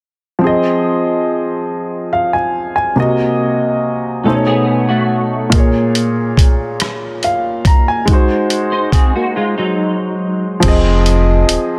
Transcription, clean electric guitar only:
4.25 C#4 A4
4.47 B3 G#4
4.89 A3 F#4
8.72 D#4 C5
8.93 C4 G#4
9.16 A#3 F#4
9.36 G#3 F4
9.58 F#3 D#4

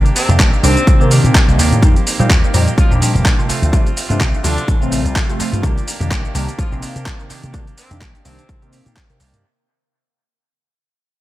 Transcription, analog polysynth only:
0.29 C3 D#3 A#3 D4
0.63 C3 D#3 A#3 D4
1.00 C3 D#3 A#3 C4
1.48 C3 D#3 A#3
1.82 A#2 F3 G3 D#4
2.20 A#2 F3 G3 D#4
2.54 A#2 F3 G3 D#4
2.91 A#2 F3 G3 D4
3.38 C3 F3 A3 F4
3.73 C3 F3 A3 D4
4.10 C3 F3 A3 D4
4.44 C3 F3 A3 D4
4.81 C3 F3 A3 C4
5.29 C3 F3 A3 F4
5.63 C3 D#3 A#3 D4
6.00 C3 D#3 A#3 D4
6.34 C3 D#3 A#3 D4
6.72 C3 D#3 A#3 C4
7.20 C3 D#3 A#3
7.54 C3 D#3 A#3 D4
7.91 C3 D#3 A#3 D4
8.25 C3 D#3 A#3 D4
8.62 C3 D#3 A#3 C4
9.10 C3 D#3 A#3

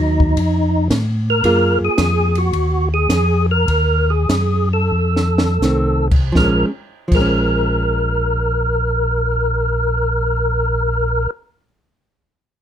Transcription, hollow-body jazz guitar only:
Already playing: F#3 A#3 D#4
1.45 A#3 F4 G#4
5.63 D#3 A3 C4
6.32 F3
6.39 G#3
6.44 C#4
7.08 F3
7.16 G#3
7.21 C#4

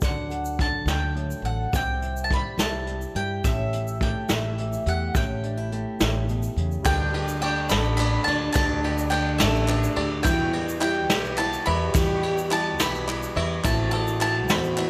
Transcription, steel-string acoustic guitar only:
0.01 D3 F#3 D4 A4
0.30 A4
0.58 F#3 A4
1.15 A2
1.44 A4
1.72 C3 C4
2.02 E4
2.30 G3 G4
2.59 E4
2.87 G2
3.16 G4
3.45 A2 C#4
3.74 E4
4.01 A3 G4
4.31 E4
4.59 E3
4.87 G4
5.16 A2 C#4
5.44 D4
5.57 E4
5.72 A3 G4
6.01 A2
6.29 B2
6.58 C#3

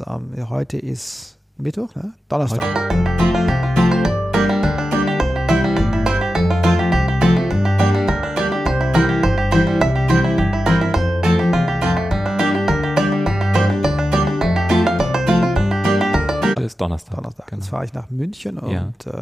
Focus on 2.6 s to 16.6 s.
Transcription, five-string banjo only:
Already playing: D4 G4 D5
2.62 G3
2.76 A#4
2.90 A4
3.06 G4
3.20 A3
3.34 F4
3.48 G4
3.63 F4
3.77 G4
3.91 C5
4.05 D5
4.34 A#4
4.49 G3
4.63 D4
4.78 D4
4.92 D4
5.07 G4
5.20 C5
5.36 G4
5.49 E5
5.64 G3
5.76 D5
5.93 E4
6.06 C5
6.21 G4
6.35 A4
6.50 F4
6.64 F4
6.79 G4
6.92 G4
7.08 G4
7.22 A4
7.36 A3
7.51 D4
7.65 G4
7.79 D4
7.94 G3
8.08 A#4
8.23 D4
8.37 D5
8.52 G4
8.66 C5
8.81 E4
8.95 A#4
9.09 G4
9.23 C5
9.38 G4
9.52 C5
9.67 G3
9.81 E5
9.95 G4
10.10 C5
10.24 E4
10.38 G4
10.53 E4
10.66 A#4
10.81 E4
10.94 C5
11.23 A4
11.39 G4
11.53 F4
11.68 G4
11.82 F4
11.97 A3
12.11 G3
12.26 D4
12.39 G4
12.55 G4
12.68 A#4
12.83 G4
12.97 D5
13.12 G3
13.26 G3
13.41 G4
13.55 C5
13.70 D4
13.84 D5
13.99 D4
14.13 D5
14.27 D4
14.41 A3
14.56 G4
14.70 A3
14.87 F5
15.00 D5
15.14 C5
15.29 F4
15.42 F4
15.56 D4
15.71 G4
15.85 D4
16.01 G4
16.14 A#4
16.29 D5
16.43 A#4

